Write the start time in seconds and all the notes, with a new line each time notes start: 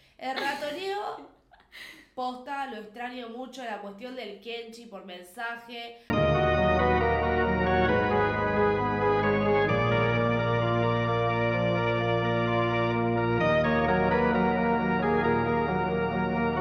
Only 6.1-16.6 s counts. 6.13 D#1 D#2 D#5
6.35 F#4
6.57 F#3
6.79 F#4 B4
7.00 A#3 A#4
7.22 F#4
7.45 F#3
7.66 F#4 C#5
7.88 G#1 G#2 B4
8.11 G#4
8.34 G#3
8.56 G#4
8.78 B3
9.01 G#4
9.23 G#3 C#5
9.45 G#4
9.68 A#1 A#2 D5
9.91 A#4
10.16 A#3
10.39 A#4
10.62 F4
10.83 A#4
11.08 A#3
11.30 A#4
11.54 F3
11.77 A#4
12.01 A#3
12.24 A#4
12.47 F4
12.71 A#4
12.94 A#3
13.17 A#4
13.40 D#1 D#2 D#5
13.64 A#3 C#5
13.88 F#3 A#4
14.11 A#3 B4
14.34 F#3 A#4
14.57 A#3
14.79 F#3
15.02 A#3 G#4
15.24 A#2 A#4
15.46 A#3
15.68 F#3
15.90 A#3
16.13 F#3
16.35 A#3
16.57 F#3 F#4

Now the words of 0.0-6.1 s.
El ratoneo, posta, lo extraño mucho, la cuestión del Kenchi por mensaje.